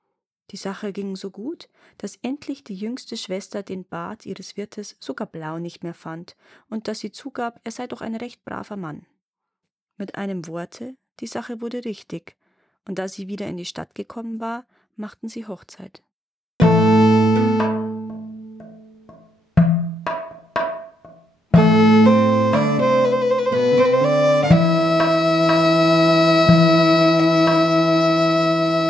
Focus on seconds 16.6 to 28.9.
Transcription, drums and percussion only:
16.62 darbuka dum
17.11 darbuka ka
17.60 darbuka tek
18.10 darbuka ka
18.60 darbuka ka
19.09 darbuka ka
19.57 darbuka dum
20.07 darbuka tek
20.31 darbuka ka
20.56 darbuka tek
21.05 darbuka ka
21.54 darbuka dum
22.04 darbuka ka
22.53 darbuka tek
23.03 darbuka ka
23.52 darbuka ka
24.02 darbuka ka
24.51 darbuka dum
25.00 darbuka tek
25.49 darbuka tek
25.99 darbuka ka
26.49 darbuka dum
26.98 darbuka ka
27.47 darbuka tek
28.46 darbuka ka

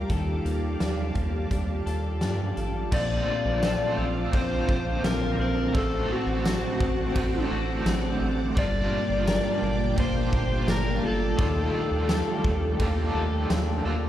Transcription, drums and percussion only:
0.10 kick, closed hi-hat
0.46 closed hi-hat
0.80 snare, closed hi-hat
1.15 kick, closed hi-hat
1.51 kick, closed hi-hat
1.87 closed hi-hat
2.21 snare, closed hi-hat
2.57 closed hi-hat
2.92 kick, crash
3.63 snare, ride, tambourine
4.33 kick, ride
4.69 kick
5.04 snare, ride, tambourine
5.75 kick, ride
6.45 snare, ride, tambourine
6.81 kick
7.15 kick, ride
7.86 snare, ride, tambourine
8.57 kick, ride
9.27 snare, ride, tambourine
9.98 kick, ride
10.33 kick
10.68 snare, ride, tambourine
11.38 kick, ride
12.09 snare, ride, tambourine
12.44 kick
12.80 kick, ride
13.50 snare, ride, tambourine

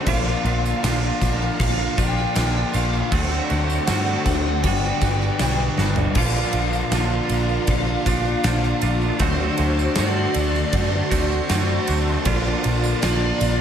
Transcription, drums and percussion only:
0.07 kick, tambourine, crash
0.28 tambourine
0.45 crash
0.65 tambourine
0.84 snare, tambourine, crash
1.22 kick, tambourine, crash
1.42 tambourine
1.60 kick, tambourine, crash
1.98 kick, tambourine, crash
2.17 tambourine
2.35 snare, tambourine, crash
2.74 tambourine, crash
2.93 tambourine
3.12 kick, crash
3.31 tambourine
3.50 crash
3.70 tambourine
3.87 snare, tambourine, crash
4.07 tambourine
4.26 kick, tambourine, crash
4.63 kick, tambourine, crash
4.82 tambourine
5.01 kick, tambourine, crash
5.22 tambourine
5.39 snare, tambourine, crash
5.59 tambourine
5.78 snare
5.96 floor tom, tambourine
6.15 kick, crash, tambourine
6.36 tambourine
6.53 ride
6.73 tambourine
6.92 snare, ride, tambourine
7.29 ride, tambourine
7.49 tambourine
7.67 kick, ride, tambourine
8.06 kick, ride, tambourine
8.25 tambourine
8.44 snare, ride, tambourine
8.63 snare
8.81 ride, tambourine
9.02 tambourine
9.19 kick, ride, tambourine
9.57 ride
9.79 tambourine
9.95 snare, ride, tambourine
10.34 ride, tambourine
10.54 snare, tambourine
10.73 kick, ride, tambourine
11.11 kick, ride, tambourine
11.32 tambourine
11.49 snare, ride, tambourine
11.87 ride, tambourine
12.08 tambourine
12.25 kick, ride, tambourine
12.46 tambourine
12.64 ride
12.84 tambourine
13.02 snare, ride, tambourine
13.41 ride, tambourine

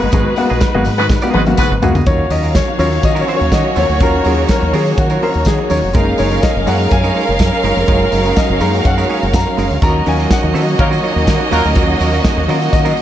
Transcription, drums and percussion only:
0.12 kick, closed hi-hat, tambourine
0.36 open hi-hat, tambourine
0.50 tambourine
0.61 kick, snare, closed hi-hat, tambourine
0.85 open hi-hat, tambourine
0.98 tambourine
1.09 kick, snare, tambourine
1.22 tambourine
1.34 high tom
1.46 high tom, tambourine
1.57 kick, mid tom, tambourine
1.82 floor tom, tambourine
1.95 floor tom, tambourine
2.06 kick, closed hi-hat, tambourine
2.30 open hi-hat, tambourine
2.44 tambourine
2.55 kick, snare, closed hi-hat, tambourine
2.79 open hi-hat, tambourine
2.92 tambourine
3.03 kick, closed hi-hat, tambourine
3.16 tambourine
3.28 open hi-hat
3.41 tambourine
3.52 kick, snare, closed hi-hat, tambourine
3.76 open hi-hat, tambourine
3.89 tambourine
4.00 kick, closed hi-hat, tambourine
4.25 open hi-hat, tambourine
4.49 kick, snare, closed hi-hat, tambourine
4.74 open hi-hat, tambourine
4.86 tambourine
4.98 kick, closed hi-hat, tambourine
5.10 tambourine
5.22 open hi-hat
5.34 tambourine
5.45 kick, snare, closed hi-hat, tambourine
5.70 open hi-hat, tambourine
5.93 kick, closed hi-hat, tambourine
6.18 open hi-hat, tambourine
6.31 tambourine
6.43 kick, snare, closed hi-hat, tambourine
6.67 open hi-hat, tambourine
6.80 tambourine
6.91 kick, closed hi-hat, tambourine
7.04 tambourine
7.16 open hi-hat
7.27 tambourine
7.39 kick, snare, closed hi-hat, tambourine
7.63 open hi-hat, tambourine
7.76 tambourine
7.88 kick, closed hi-hat, tambourine
8.12 open hi-hat, tambourine
8.25 tambourine
8.36 kick, snare, closed hi-hat, tambourine
8.60 open hi-hat, tambourine
8.74 tambourine
8.85 kick, closed hi-hat, tambourine
8.98 tambourine
9.09 open hi-hat
9.23 tambourine
9.34 kick, snare, closed hi-hat, tambourine
9.58 open hi-hat, tambourine
9.71 tambourine
9.82 kick, closed hi-hat, tambourine
10.06 open hi-hat, tambourine
10.20 tambourine
10.31 kick, snare, closed hi-hat, tambourine
10.55 open hi-hat, tambourine
10.68 tambourine
10.79 kick, closed hi-hat, tambourine
10.93 tambourine
11.03 open hi-hat
11.27 kick, snare, closed hi-hat, tambourine
11.51 open hi-hat, tambourine
11.65 tambourine
11.75 kick, closed hi-hat, tambourine
12.00 open hi-hat, tambourine
12.13 tambourine
12.25 kick, snare, closed hi-hat, tambourine
12.49 open hi-hat, tambourine
12.62 tambourine
12.73 kick, closed hi-hat, tambourine
12.85 tambourine
12.97 open hi-hat

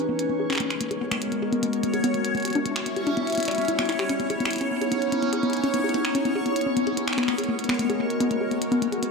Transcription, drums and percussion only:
0.19 closed hi-hat
0.50 finger snap, closed hi-hat
0.53 finger snap, closed hi-hat
0.55 finger snap, closed hi-hat
0.58 finger snap, closed hi-hat
0.70 finger snap, closed hi-hat
0.81 closed hi-hat
0.91 closed hi-hat
1.11 finger snap, closed hi-hat
1.22 closed hi-hat
1.32 closed hi-hat
1.53 closed hi-hat
1.63 closed hi-hat
1.73 closed hi-hat
1.83 closed hi-hat
1.94 closed hi-hat
2.04 closed hi-hat
2.14 closed hi-hat
2.25 closed hi-hat
2.35 closed hi-hat
2.37 closed hi-hat
2.40 closed hi-hat
2.43 closed hi-hat
2.45 closed hi-hat
2.48 closed hi-hat
2.50 closed hi-hat
2.53 closed hi-hat
2.55 closed hi-hat
2.66 closed hi-hat
2.76 finger snap, closed hi-hat
2.86 closed hi-hat
2.96 closed hi-hat
3.07 closed hi-hat
3.17 closed hi-hat
3.27 closed hi-hat
3.30 closed hi-hat
3.32 closed hi-hat
3.35 closed hi-hat
3.38 closed hi-hat
3.40 closed hi-hat
3.43 closed hi-hat
3.45 finger snap, closed hi-hat
3.48 closed hi-hat
3.51 closed hi-hat
3.55 closed hi-hat
3.58 closed hi-hat
3.62 closed hi-hat
3.65 closed hi-hat
3.68 closed hi-hat
3.79 finger snap, closed hi-hat
3.86 finger snap, closed hi-hat
3.89 closed hi-hat
3.92 closed hi-hat
3.99 finger snap, closed hi-hat
4.09 closed hi-hat
4.20 closed hi-hat
4.30 closed hi-hat
4.40 closed hi-hat
4.45 finger snap
4.51 closed hi-hat
4.53 closed hi-hat
4.56 closed hi-hat
4.58 closed hi-hat
4.61 closed hi-hat
4.82 closed hi-hat
4.92 closed hi-hat
5.02 closed hi-hat
5.12 closed hi-hat
5.23 closed hi-hat
5.33 closed hi-hat
5.43 closed hi-hat
5.50 closed hi-hat
5.53 closed hi-hat
5.57 closed hi-hat
5.64 closed hi-hat
5.74 closed hi-hat
5.89 closed hi-hat
5.94 closed hi-hat
6.05 finger snap, closed hi-hat
6.15 closed hi-hat
6.25 closed hi-hat
6.46 closed hi-hat
6.56 closed hi-hat
6.61 closed hi-hat
6.77 closed hi-hat
6.87 closed hi-hat
6.97 closed hi-hat
7.08 finger snap, closed hi-hat
7.13 finger snap
7.18 finger snap, closed hi-hat
7.23 finger snap
7.28 finger snap, closed hi-hat
7.38 closed hi-hat
7.44 closed hi-hat
7.59 closed hi-hat
7.64 closed hi-hat
7.69 finger snap, closed hi-hat
7.74 closed hi-hat
7.79 closed hi-hat
7.90 closed hi-hat
8.10 closed hi-hat
8.21 closed hi-hat
8.31 closed hi-hat
8.51 closed hi-hat
8.62 closed hi-hat
8.72 closed hi-hat
8.82 closed hi-hat
8.92 closed hi-hat
9.03 closed hi-hat

